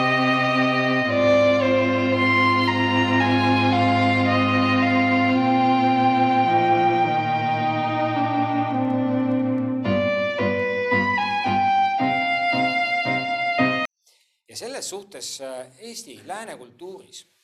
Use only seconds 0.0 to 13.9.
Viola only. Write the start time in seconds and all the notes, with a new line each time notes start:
Already playing: C4
1.10 C4
6.49 F3
7.04 D#3
7.60 D#4
8.16 D4
8.72 C4
9.85 B3
10.39 B3
10.91 B3
11.45 B3
11.99 C4
12.53 C4
13.05 C4
13.59 C4